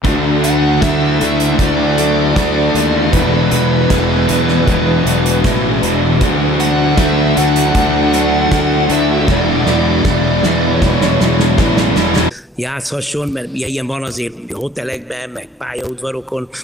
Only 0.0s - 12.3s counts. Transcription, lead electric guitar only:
0.45 0.82 F#5 loud
0.82 1.55 E5 medium
1.59 3.12 D5 medium
3.12 5.40 B4 medium
6.60 6.98 F#5 medium
6.98 7.38 E5 medium
7.38 8.92 F#5 loud
8.92 9.31 E5 medium
9.31 10.73 D5 medium
10.73 11.56 C#5 medium

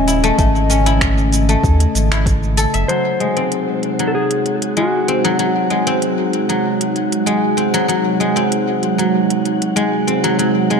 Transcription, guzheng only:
0.00 0.23 A3 medium
0.00 0.70 C#4 medium
0.08 0.86 E4 medium
0.24 0.38 A3 loud
0.39 1.48 A3 medium
0.70 3.43 C#4 medium
0.86 2.11 E4 medium
1.49 3.26 A3 medium
2.12 4.73 E4 medium
2.57 3.26 A4 loud
2.74 4.46 E5 medium
2.89 3.98 F#3 medium
3.20 4.76 G#3 medium
3.37 5.08 C4 medium
4.00 5.23 F#3 medium
4.77 5.69 G#3 medium
5.08 5.86 C4 medium
5.24 5.38 F#3 medium
5.39 6.48 F#3 medium
5.70 7.25 G#3 medium
5.87 7.57 C4 medium
6.49 7.73 F#3 medium
7.26 8.19 G#3 medium
7.57 8.36 C4 medium
7.74 7.87 F#3 loud
7.88 8.97 F#3 medium
8.20 9.75 G#3 medium
8.36 10.07 C4 medium
8.98 10.23 F#3 medium
9.76 10.69 G#3 medium
10.07 10.79 C4 medium
10.24 10.38 F#3 medium
10.39 10.79 F#3 medium
10.70 10.79 G#3 medium

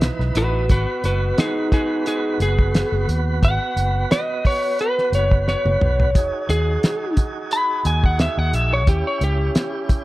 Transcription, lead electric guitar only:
0.37 0.70 F#4 medium
0.37 0.70 B4 medium
0.71 1.02 F#4 medium
0.71 1.04 B4 medium
1.05 1.36 F#4 medium
1.05 1.38 B4 medium
1.39 1.70 D#4 medium
1.39 1.72 G#4 medium
1.73 2.04 D#4 medium
1.73 2.06 G#4 medium
2.07 2.38 D#4 medium
2.07 2.40 G#4 medium
2.42 3.07 G#4 medium
3.45 4.10 F#5 medium
4.12 4.44 D#5 medium
4.47 4.79 C#5 medium
4.81 5.13 B4 loud
5.15 5.47 C#5 medium
5.49 6.47 C#5 medium
6.50 7.16 G#4 loud
7.53 7.85 B5 medium
7.87 8.04 G#5 medium
8.06 8.20 F#5 medium
8.21 8.39 E5 medium
8.39 8.55 F#5 medium
8.55 8.72 E5 medium
8.73 8.88 C#5 medium
8.89 9.06 G4 medium
9.07 9.22 C#5 medium
9.24 9.89 G4 medium

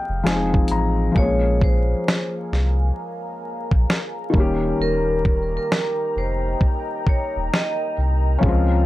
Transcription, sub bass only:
0.09 0.23 F1 medium
0.25 0.64 F1 loud
0.70 1.10 A1 medium
1.16 1.94 A#1 loud
2.52 2.91 C2 medium
3.72 3.86 A#1 medium
4.34 4.73 D#1 medium
4.79 5.58 D#1 loud
6.16 6.55 F1 medium
7.36 7.50 D#1 medium
7.98 8.37 C2 medium
8.43 8.85 C#2 loud

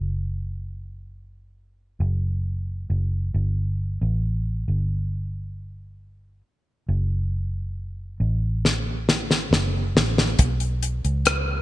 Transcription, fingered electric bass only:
0.00 1.96 F#1 medium
2.00 2.86 F#1 medium
2.90 3.31 F#1 medium
3.34 3.97 G1 medium
4.01 4.64 A1 medium
4.68 6.41 G1 medium
6.89 8.16 F#1 medium
8.20 9.48 A1 medium
9.51 9.92 F#1 medium
9.95 10.36 A1 medium
10.39 11.01 B1 medium
11.05 11.62 C#2 medium

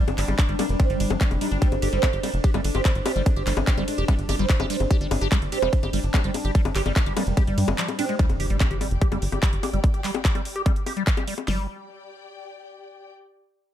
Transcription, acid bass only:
0.18 0.25 G3 medium
0.28 0.35 G3 medium
0.49 0.55 G3 medium
0.59 0.66 G3 medium
0.80 0.86 G3 medium
0.90 1.12 G3 medium
1.10 1.17 F3 loud
1.21 1.25 A#3 medium
1.41 1.48 G3 medium
1.52 1.58 D4 medium
1.62 1.68 G3 medium
1.82 1.89 G4 medium
1.93 1.99 G3 medium
2.13 2.20 G4 medium
2.23 2.30 G3 medium
2.44 2.51 G4 medium
2.54 2.61 G3 medium
2.75 2.81 G4 medium
2.85 2.92 G3 medium
3.06 3.12 G4 medium
3.16 3.23 G3 medium
3.36 3.43 G4 medium
3.47 3.53 G3 medium
3.67 3.74 G4 medium
3.78 3.84 G3 medium
3.98 4.05 G4 medium
4.08 4.15 G3 medium
4.29 4.36 G4 medium
4.39 4.46 G3 medium
4.60 4.66 G4 medium
4.70 4.77 G3 medium
4.91 4.97 G4 medium
5.01 5.08 G3 medium
5.21 5.28 G4 medium
5.32 5.38 G3 medium
5.52 5.59 G4 medium
5.62 5.69 G3 medium
5.83 5.90 G4 medium
5.93 6.00 G3 medium
6.14 6.21 G4 medium
6.24 6.31 G3 medium
6.45 6.51 G4 medium
6.55 6.62 G3 medium
6.75 6.82 G4 medium
6.86 6.92 G3 medium
7.06 7.13 G4 medium
7.17 7.23 G3 medium
7.37 7.44 G4 medium
7.47 7.69 G3 medium
7.68 7.72 G#3 medium
7.78 7.88 F3 medium
7.99 8.05 D4 medium
8.09 8.16 G#3 medium
8.19 8.26 G3 medium
8.40 8.47 G4 medium
8.50 8.57 G3 medium
8.71 8.77 G4 medium
8.81 8.88 G3 medium
9.02 9.08 G4 medium
9.12 9.19 G3 medium
9.32 9.39 G4 medium
9.43 9.49 G3 medium
9.63 9.70 G4 medium
9.73 9.80 G3 medium
9.94 10.01 G4 medium
10.04 10.11 G3 medium
10.25 10.31 G4 medium
10.35 10.42 G3 medium
10.56 10.62 G4 medium
10.66 10.73 G3 medium
10.86 10.93 G4 medium
10.97 11.03 G3 medium
11.17 11.24 G4 medium
11.28 11.34 G3 medium
11.48 11.67 G3 medium

